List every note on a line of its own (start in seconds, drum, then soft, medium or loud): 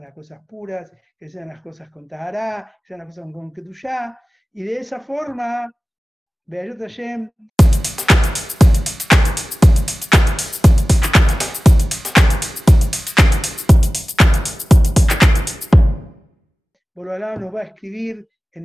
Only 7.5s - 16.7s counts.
7.59 kick loud
7.59 closed hi-hat medium
7.59 ride medium
7.59 shaker medium
7.73 closed hi-hat medium
7.73 shaker soft
7.84 open hi-hat loud
7.84 ride medium
7.98 snare soft
7.98 closed hi-hat soft
7.98 shaker medium
8.10 kick loud
8.10 snare loud
8.10 clap loud
8.10 closed hi-hat medium
8.10 ride medium
8.10 shaker medium
8.24 closed hi-hat medium
8.24 shaker soft
8.35 open hi-hat loud
8.35 ride medium
8.50 shaker medium
8.61 kick loud
8.61 closed hi-hat medium
8.61 ride medium
8.61 shaker medium
8.74 closed hi-hat medium
8.74 shaker soft
8.86 open hi-hat loud
8.86 ride medium
9.00 closed hi-hat soft
9.00 ride soft
9.00 shaker medium
9.11 kick loud
9.11 snare loud
9.11 clap loud
9.11 closed hi-hat medium
9.11 ride medium
9.11 shaker medium
9.25 closed hi-hat medium
9.25 shaker soft
9.37 open hi-hat loud
9.37 ride medium
9.51 shaker medium
9.62 kick loud
9.62 closed hi-hat medium
9.62 ride medium
9.62 shaker medium
9.76 closed hi-hat medium
9.76 shaker soft
9.88 open hi-hat loud
9.88 ride medium
10.02 closed hi-hat soft
10.02 shaker medium
10.13 kick loud
10.13 snare loud
10.13 clap loud
10.13 closed hi-hat medium
10.13 ride medium
10.13 shaker medium
10.27 closed hi-hat medium
10.27 shaker soft
10.39 open hi-hat medium
10.39 open hi-hat loud
10.53 shaker medium
10.64 kick loud
10.64 closed hi-hat medium
10.64 ride medium
10.64 shaker medium
10.78 closed hi-hat soft
10.78 shaker soft
10.89 kick medium
10.89 open hi-hat loud
10.89 ride medium
11.03 clap soft
11.03 closed hi-hat soft
11.03 shaker medium
11.15 kick loud
11.15 clap loud
11.15 closed hi-hat medium
11.15 ride medium
11.15 shaker medium
11.29 snare soft
11.29 closed hi-hat medium
11.29 shaker soft
11.40 snare loud
11.40 open hi-hat loud
11.40 ride medium
11.55 shaker medium
11.66 kick loud
11.66 closed hi-hat medium
11.66 ride medium
11.66 shaker medium
11.80 closed hi-hat medium
11.80 shaker soft
11.91 open hi-hat loud
11.91 ride medium
12.05 snare medium
12.05 closed hi-hat soft
12.05 shaker medium
12.16 kick loud
12.16 snare loud
12.16 clap loud
12.16 closed hi-hat medium
12.16 ride medium
12.16 shaker medium
12.30 closed hi-hat medium
12.30 shaker soft
12.42 open hi-hat loud
12.42 ride medium
12.56 shaker medium
12.67 kick loud
12.67 closed hi-hat medium
12.67 ride medium
12.67 shaker medium
12.81 closed hi-hat medium
12.81 shaker soft
12.93 open hi-hat loud
12.93 ride medium
13.07 closed hi-hat soft
13.07 ride soft
13.07 shaker medium
13.18 kick loud
13.18 snare loud
13.18 clap loud
13.18 closed hi-hat medium
13.18 ride medium
13.18 shaker medium
13.32 closed hi-hat medium
13.32 shaker soft
13.44 open hi-hat loud
13.44 ride medium
13.58 shaker medium
13.69 kick loud
13.69 closed hi-hat medium
13.69 shaker medium
13.83 closed hi-hat soft
13.83 shaker soft
13.95 open hi-hat loud
14.08 closed hi-hat soft
14.08 shaker medium
14.20 kick loud
14.20 clap loud
14.20 closed hi-hat medium
14.20 shaker medium
14.34 closed hi-hat medium
14.34 shaker soft
14.45 open hi-hat loud
14.60 shaker medium
14.71 kick loud
14.71 closed hi-hat medium
14.71 shaker medium
14.85 closed hi-hat medium
14.85 shaker soft
14.96 kick medium
14.96 open hi-hat loud
15.10 clap soft
15.10 closed hi-hat soft
15.10 shaker medium
15.21 kick loud
15.21 clap loud
15.21 closed hi-hat medium
15.21 shaker medium
15.35 closed hi-hat soft
15.35 shaker soft
15.47 open hi-hat loud
15.62 shaker medium
15.73 kick loud